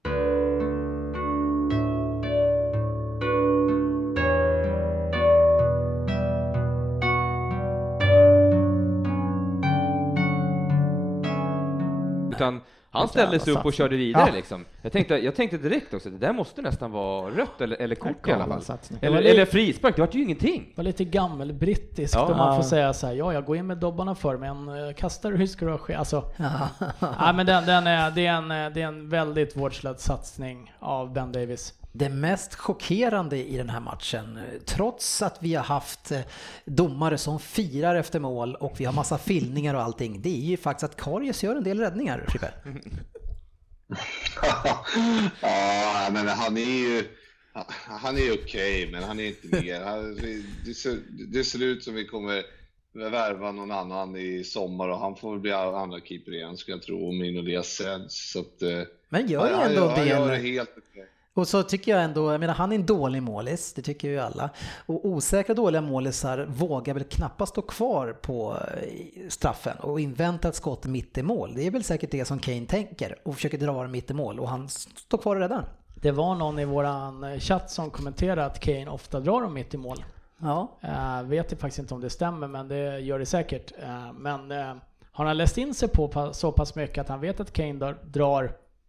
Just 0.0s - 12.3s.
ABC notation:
X:1
M:4/4
L:1/8
Q:1/4=60
K:D
V:1 name="Harp"
B3 e d2 B2 | c2 d2 e2 f2 | d3 g f2 e2 |]
V:2 name="Harp" clef=bass
D,, A, [DF] A,, A, A,, [DF] A, | E,, G, [B,F] B,, G, B,, [B,F] G, | G,, F, [B,C] D, F, D, [B,C] F, |]